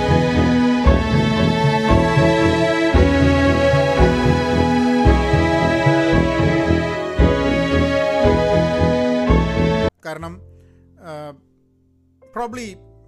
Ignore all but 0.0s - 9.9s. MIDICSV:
0, 0, Header, 1, 10, 480
1, 0, Start_track
1, 0, Tempo, 522193
1, 788, Time_signature, 4, 2, 24, 8
1, 3670, Tempo, 529568
1, 9014, End_track
2, 0, Start_track
2, 0, Title_t, "Violin section"
2, 0, Program_c, 0, 48
2, 0, Note_on_c, 0, 75, 78
2, 0, Note_on_c, 0, 80, 73
2, 750, Note_off_c, 0, 75, 0
2, 754, Note_off_c, 0, 80, 0
2, 784, Note_on_c, 0, 81, 79
2, 790, Note_on_c, 0, 76, 79
2, 2697, Note_on_c, 0, 80, 85
2, 2706, Note_off_c, 0, 81, 0
2, 4601, Note_off_c, 0, 76, 0
2, 4628, Note_on_c, 0, 75, 66
2, 6345, Note_off_c, 0, 80, 0
2, 6565, Note_on_c, 0, 80, 63
2, 8437, Note_off_c, 0, 75, 0
2, 8438, Note_off_c, 0, 80, 0
2, 8461, Note_on_c, 0, 73, 68
2, 8466, Note_on_c, 0, 76, 71
2, 9014, Note_off_c, 0, 73, 0
2, 9014, Note_off_c, 0, 76, 0
2, 9014, End_track
3, 0, Start_track
3, 0, Title_t, "French horn section"
3, 0, Program_c, 1, 60
3, 0, Note_on_c, 1, 68, 81
3, 0, Note_on_c, 1, 71, 77
3, 746, Note_off_c, 1, 68, 0
3, 746, Note_off_c, 1, 71, 0
3, 780, Note_on_c, 1, 73, 80
3, 782, Note_on_c, 1, 69, 88
3, 2668, Note_off_c, 1, 73, 0
3, 2669, Note_off_c, 1, 69, 0
3, 2710, Note_on_c, 1, 68, 87
3, 2715, Note_on_c, 1, 71, 90
3, 4603, Note_off_c, 1, 71, 0
3, 4631, Note_on_c, 1, 73, 72
3, 6290, Note_off_c, 1, 73, 0
3, 6293, Note_off_c, 1, 68, 0
3, 6555, Note_on_c, 1, 75, 62
3, 6561, Note_on_c, 1, 68, 65
3, 8433, Note_off_c, 1, 75, 0
3, 8437, Note_off_c, 1, 68, 0
3, 8478, Note_on_c, 1, 69, 65
3, 8489, Note_on_c, 1, 73, 67
3, 9014, Note_off_c, 1, 69, 0
3, 9014, Note_off_c, 1, 73, 0
3, 9014, End_track
4, 0, Start_track
4, 0, Title_t, "Violin section"
4, 0, Program_c, 2, 48
4, 0, Note_on_c, 2, 71, 70
4, 791, Note_on_c, 2, 69, 83
4, 795, Note_off_c, 2, 71, 0
4, 1753, Note_off_c, 2, 69, 0
4, 1753, Note_on_c, 2, 76, 93
4, 2709, Note_off_c, 2, 76, 0
4, 2709, Note_on_c, 2, 73, 97
4, 3650, Note_off_c, 2, 73, 0
4, 3680, Note_on_c, 2, 71, 65
4, 4622, Note_off_c, 2, 71, 0
4, 4634, Note_on_c, 2, 76, 68
4, 6294, Note_off_c, 2, 76, 0
4, 6566, Note_on_c, 2, 73, 73
4, 7487, Note_off_c, 2, 73, 0
4, 7515, Note_on_c, 2, 71, 55
4, 8472, Note_off_c, 2, 71, 0
4, 8480, Note_on_c, 2, 69, 63
4, 9014, Note_off_c, 2, 69, 0
4, 9014, End_track
5, 0, Start_track
5, 0, Title_t, "Viola section"
5, 0, Program_c, 3, 48
5, 61, Note_on_c, 3, 68, 52
5, 135, Note_off_c, 3, 68, 0
5, 313, Note_on_c, 3, 63, 64
5, 313, Note_on_c, 3, 68, 60
5, 386, Note_off_c, 3, 63, 0
5, 386, Note_off_c, 3, 68, 0
5, 785, Note_on_c, 3, 73, 79
5, 789, Note_off_c, 3, 73, 0
5, 789, Note_on_c, 3, 73, 72
5, 1011, Note_off_c, 3, 73, 0
5, 1031, Note_on_c, 3, 69, 52
5, 1034, Note_on_c, 3, 73, 49
5, 1105, Note_off_c, 3, 69, 0
5, 1108, Note_off_c, 3, 73, 0
5, 1258, Note_on_c, 3, 64, 60
5, 1259, Note_on_c, 3, 73, 65
5, 1331, Note_off_c, 3, 64, 0
5, 1332, Note_off_c, 3, 73, 0
5, 1742, Note_on_c, 3, 73, 72
5, 1743, Note_off_c, 3, 73, 0
5, 1743, Note_on_c, 3, 73, 83
5, 1969, Note_off_c, 3, 73, 0
5, 1977, Note_on_c, 3, 69, 69
5, 1979, Note_on_c, 3, 73, 64
5, 2050, Note_off_c, 3, 69, 0
5, 2052, Note_off_c, 3, 73, 0
5, 2215, Note_on_c, 3, 64, 64
5, 2216, Note_on_c, 3, 73, 56
5, 2288, Note_off_c, 3, 64, 0
5, 2290, Note_off_c, 3, 73, 0
5, 2705, Note_on_c, 3, 66, 86
5, 2705, Note_on_c, 3, 71, 82
5, 2929, Note_off_c, 3, 66, 0
5, 2929, Note_off_c, 3, 71, 0
5, 2949, Note_on_c, 3, 66, 55
5, 2954, Note_on_c, 3, 68, 61
5, 3022, Note_off_c, 3, 66, 0
5, 3028, Note_off_c, 3, 68, 0
5, 3184, Note_on_c, 3, 66, 59
5, 3186, Note_off_c, 3, 66, 0
5, 3186, Note_on_c, 3, 66, 54
5, 3259, Note_off_c, 3, 66, 0
5, 3667, Note_on_c, 3, 71, 76
5, 3668, Note_on_c, 3, 66, 84
5, 3890, Note_off_c, 3, 66, 0
5, 3890, Note_off_c, 3, 71, 0
5, 3905, Note_on_c, 3, 66, 55
5, 3911, Note_on_c, 3, 68, 58
5, 3977, Note_off_c, 3, 66, 0
5, 3983, Note_off_c, 3, 68, 0
5, 4144, Note_on_c, 3, 66, 49
5, 4147, Note_off_c, 3, 66, 0
5, 4147, Note_on_c, 3, 66, 56
5, 4220, Note_off_c, 3, 66, 0
5, 4633, Note_on_c, 3, 68, 63
5, 4637, Note_on_c, 3, 73, 60
5, 4860, Note_off_c, 3, 68, 0
5, 4863, Note_off_c, 3, 73, 0
5, 4881, Note_on_c, 3, 68, 45
5, 4885, Note_off_c, 3, 68, 0
5, 4885, Note_on_c, 3, 68, 44
5, 4958, Note_off_c, 3, 68, 0
5, 5111, Note_on_c, 3, 68, 60
5, 5340, Note_off_c, 3, 68, 0
5, 5364, Note_on_c, 3, 71, 63
5, 5605, Note_on_c, 3, 73, 60
5, 5606, Note_off_c, 3, 71, 0
5, 5844, Note_on_c, 3, 69, 64
5, 5847, Note_off_c, 3, 73, 0
5, 6076, Note_on_c, 3, 68, 53
5, 6086, Note_off_c, 3, 69, 0
5, 6319, Note_on_c, 3, 66, 54
5, 6323, Note_off_c, 3, 68, 0
5, 6564, Note_off_c, 3, 66, 0
5, 6567, Note_on_c, 3, 71, 70
5, 6571, Note_on_c, 3, 68, 71
5, 6788, Note_off_c, 3, 68, 0
5, 6791, Note_off_c, 3, 71, 0
5, 6799, Note_on_c, 3, 68, 38
5, 6800, Note_off_c, 3, 68, 0
5, 6800, Note_on_c, 3, 68, 42
5, 6872, Note_off_c, 3, 68, 0
5, 7039, Note_on_c, 3, 63, 46
5, 7041, Note_on_c, 3, 68, 41
5, 7112, Note_off_c, 3, 63, 0
5, 7114, Note_off_c, 3, 68, 0
5, 7515, Note_on_c, 3, 71, 64
5, 7517, Note_on_c, 3, 68, 62
5, 7742, Note_off_c, 3, 71, 0
5, 7743, Note_off_c, 3, 68, 0
5, 7763, Note_on_c, 3, 68, 51
5, 7766, Note_off_c, 3, 68, 0
5, 7766, Note_on_c, 3, 68, 45
5, 7839, Note_off_c, 3, 68, 0
5, 8008, Note_on_c, 3, 63, 47
5, 8009, Note_on_c, 3, 68, 47
5, 8081, Note_off_c, 3, 63, 0
5, 8081, Note_off_c, 3, 68, 0
5, 8472, Note_on_c, 3, 69, 62
5, 8475, Note_on_c, 3, 73, 64
5, 8694, Note_off_c, 3, 69, 0
5, 8695, Note_off_c, 3, 73, 0
5, 8719, Note_on_c, 3, 69, 45
5, 8722, Note_off_c, 3, 69, 0
5, 8722, Note_on_c, 3, 69, 44
5, 8794, Note_off_c, 3, 69, 0
5, 8961, Note_on_c, 3, 64, 44
5, 8963, Note_on_c, 3, 69, 45
5, 9014, Note_off_c, 3, 64, 0
5, 9014, Note_off_c, 3, 69, 0
5, 9014, End_track
6, 0, Start_track
6, 0, Title_t, "Cello section"
6, 0, Program_c, 4, 48
6, 0, Note_on_c, 4, 59, 81
6, 790, Note_off_c, 4, 59, 0
6, 791, Note_on_c, 4, 57, 90
6, 1734, Note_off_c, 4, 57, 0
6, 1752, Note_on_c, 4, 64, 101
6, 2704, Note_on_c, 4, 61, 118
6, 2709, Note_off_c, 4, 64, 0
6, 3648, Note_off_c, 4, 61, 0
6, 3668, Note_on_c, 4, 59, 91
6, 4635, Note_off_c, 4, 59, 0
6, 4637, Note_on_c, 4, 64, 93
6, 6296, Note_off_c, 4, 64, 0
6, 6570, Note_on_c, 4, 61, 84
6, 7489, Note_off_c, 4, 61, 0
6, 7527, Note_on_c, 4, 59, 66
6, 8477, Note_on_c, 4, 57, 77
6, 8478, Note_off_c, 4, 59, 0
6, 9014, Note_off_c, 4, 57, 0
6, 9014, End_track
7, 0, Start_track
7, 0, Title_t, "Double bass section"
7, 0, Program_c, 5, 48
7, 71, Note_on_c, 5, 40, 57
7, 145, Note_off_c, 5, 40, 0
7, 311, Note_on_c, 5, 40, 64
7, 385, Note_off_c, 5, 40, 0
7, 794, Note_on_c, 5, 40, 80
7, 867, Note_off_c, 5, 40, 0
7, 1027, Note_on_c, 5, 40, 59
7, 1101, Note_off_c, 5, 40, 0
7, 1274, Note_on_c, 5, 40, 62
7, 1347, Note_off_c, 5, 40, 0
7, 1753, Note_on_c, 5, 40, 86
7, 1827, Note_off_c, 5, 40, 0
7, 1993, Note_on_c, 5, 40, 59
7, 2067, Note_off_c, 5, 40, 0
7, 2225, Note_on_c, 5, 40, 66
7, 2298, Note_off_c, 5, 40, 0
7, 2707, Note_on_c, 5, 40, 81
7, 2780, Note_off_c, 5, 40, 0
7, 2945, Note_on_c, 5, 40, 58
7, 3018, Note_off_c, 5, 40, 0
7, 3190, Note_on_c, 5, 40, 57
7, 3264, Note_off_c, 5, 40, 0
7, 3671, Note_on_c, 5, 40, 83
7, 3743, Note_off_c, 5, 40, 0
7, 3910, Note_on_c, 5, 40, 50
7, 3983, Note_off_c, 5, 40, 0
7, 4144, Note_on_c, 5, 40, 55
7, 4216, Note_off_c, 5, 40, 0
7, 4639, Note_on_c, 5, 40, 64
7, 4711, Note_off_c, 5, 40, 0
7, 4887, Note_on_c, 5, 40, 54
7, 4959, Note_off_c, 5, 40, 0
7, 5134, Note_on_c, 5, 40, 44
7, 5206, Note_off_c, 5, 40, 0
7, 5608, Note_on_c, 5, 40, 69
7, 5681, Note_off_c, 5, 40, 0
7, 5846, Note_on_c, 5, 40, 45
7, 5919, Note_off_c, 5, 40, 0
7, 6092, Note_on_c, 5, 40, 47
7, 6164, Note_off_c, 5, 40, 0
7, 6573, Note_on_c, 5, 40, 59
7, 6645, Note_off_c, 5, 40, 0
7, 6807, Note_on_c, 5, 40, 46
7, 6880, Note_off_c, 5, 40, 0
7, 7045, Note_on_c, 5, 40, 47
7, 7118, Note_off_c, 5, 40, 0
7, 7530, Note_on_c, 5, 40, 64
7, 7602, Note_off_c, 5, 40, 0
7, 7773, Note_on_c, 5, 40, 44
7, 7846, Note_off_c, 5, 40, 0
7, 8006, Note_on_c, 5, 40, 49
7, 8079, Note_off_c, 5, 40, 0
7, 8473, Note_on_c, 5, 40, 64
7, 8546, Note_off_c, 5, 40, 0
7, 8712, Note_on_c, 5, 40, 48
7, 8785, Note_off_c, 5, 40, 0
7, 8947, Note_on_c, 5, 40, 44
7, 9014, Note_off_c, 5, 40, 0
7, 9014, End_track
8, 0, Start_track
8, 0, Title_t, "Timpani"
8, 0, Program_c, 6, 47
8, 792, Note_on_c, 6, 40, 73
8, 1474, Note_off_c, 6, 40, 0
8, 2712, Note_on_c, 6, 40, 72
8, 3393, Note_off_c, 6, 40, 0
8, 9014, End_track
9, 0, Start_track
9, 0, Title_t, "Tuba"
9, 0, Program_c, 7, 58
9, 77, Note_on_c, 7, 28, 56
9, 171, Note_off_c, 7, 28, 0
9, 315, Note_on_c, 7, 28, 61
9, 410, Note_off_c, 7, 28, 0
9, 797, Note_on_c, 7, 28, 85
9, 891, Note_off_c, 7, 28, 0
9, 1038, Note_on_c, 7, 28, 51
9, 1132, Note_off_c, 7, 28, 0
9, 1271, Note_on_c, 7, 28, 56
9, 1367, Note_off_c, 7, 28, 0
9, 1751, Note_on_c, 7, 28, 83
9, 1847, Note_off_c, 7, 28, 0
9, 1995, Note_on_c, 7, 28, 61
9, 2090, Note_off_c, 7, 28, 0
9, 2231, Note_on_c, 7, 28, 63
9, 2327, Note_off_c, 7, 28, 0
9, 2713, Note_on_c, 7, 28, 73
9, 2808, Note_off_c, 7, 28, 0
9, 2950, Note_on_c, 7, 28, 51
9, 3045, Note_off_c, 7, 28, 0
9, 3192, Note_on_c, 7, 28, 63
9, 3287, Note_off_c, 7, 28, 0
9, 3667, Note_on_c, 7, 28, 77
9, 3763, Note_off_c, 7, 28, 0
9, 3905, Note_on_c, 7, 28, 53
9, 4001, Note_off_c, 7, 28, 0
9, 4150, Note_on_c, 7, 28, 57
9, 4246, Note_off_c, 7, 28, 0
9, 4632, Note_on_c, 7, 28, 61
9, 4730, Note_off_c, 7, 28, 0
9, 4882, Note_on_c, 7, 28, 44
9, 4978, Note_off_c, 7, 28, 0
9, 5111, Note_on_c, 7, 28, 52
9, 5210, Note_off_c, 7, 28, 0
9, 5600, Note_on_c, 7, 28, 67
9, 5698, Note_off_c, 7, 28, 0
9, 5842, Note_on_c, 7, 28, 45
9, 5939, Note_off_c, 7, 28, 0
9, 6090, Note_on_c, 7, 28, 51
9, 6186, Note_off_c, 7, 28, 0
9, 6565, Note_on_c, 7, 28, 61
9, 6662, Note_off_c, 7, 28, 0
9, 6803, Note_on_c, 7, 28, 38
9, 6900, Note_off_c, 7, 28, 0
9, 7043, Note_on_c, 7, 28, 45
9, 7139, Note_off_c, 7, 28, 0
9, 7518, Note_on_c, 7, 28, 62
9, 7615, Note_off_c, 7, 28, 0
9, 7760, Note_on_c, 7, 28, 45
9, 7856, Note_off_c, 7, 28, 0
9, 7993, Note_on_c, 7, 28, 51
9, 8090, Note_off_c, 7, 28, 0
9, 8468, Note_on_c, 7, 28, 63
9, 8564, Note_off_c, 7, 28, 0
9, 8709, Note_on_c, 7, 28, 42
9, 8804, Note_off_c, 7, 28, 0
9, 8948, Note_on_c, 7, 28, 49
9, 9014, Note_off_c, 7, 28, 0
9, 9014, End_track
10, 0, Start_track
10, 0, Title_t, "Taiko and cinematic ensemble drums"
10, 69, Note_on_c, 9, 47, 48
10, 161, Note_off_c, 9, 47, 0
10, 786, Note_on_c, 9, 41, 99
10, 877, Note_off_c, 9, 41, 0
10, 1025, Note_on_c, 9, 47, 47
10, 1116, Note_off_c, 9, 47, 0
10, 1504, Note_on_c, 9, 47, 46
10, 1596, Note_off_c, 9, 47, 0
10, 1744, Note_on_c, 9, 41, 71
10, 1836, Note_off_c, 9, 41, 0
10, 1985, Note_on_c, 9, 47, 53
10, 2077, Note_off_c, 9, 47, 0
10, 2697, Note_on_c, 9, 41, 92
10, 2789, Note_off_c, 9, 41, 0
10, 2943, Note_on_c, 9, 47, 46
10, 3035, Note_off_c, 9, 47, 0
10, 3420, Note_on_c, 9, 47, 44
10, 3512, Note_off_c, 9, 47, 0
10, 3663, Note_on_c, 9, 41, 79
10, 3754, Note_off_c, 9, 41, 0
10, 3899, Note_on_c, 9, 47, 48
10, 3990, Note_off_c, 9, 47, 0
10, 4630, Note_on_c, 9, 41, 92
10, 4721, Note_off_c, 9, 41, 0
10, 4878, Note_on_c, 9, 47, 44
10, 4969, Note_off_c, 9, 47, 0
10, 5357, Note_on_c, 9, 47, 44
10, 5448, Note_off_c, 9, 47, 0
10, 5598, Note_on_c, 9, 41, 72
10, 5688, Note_off_c, 9, 41, 0
10, 5842, Note_on_c, 9, 47, 43
10, 5932, Note_off_c, 9, 47, 0
10, 6566, Note_on_c, 9, 41, 100
10, 6656, Note_off_c, 9, 41, 0
10, 7518, Note_on_c, 9, 41, 70
10, 7609, Note_off_c, 9, 41, 0
10, 8472, Note_on_c, 9, 41, 90
10, 8563, Note_off_c, 9, 41, 0
10, 9014, End_track
0, 0, End_of_file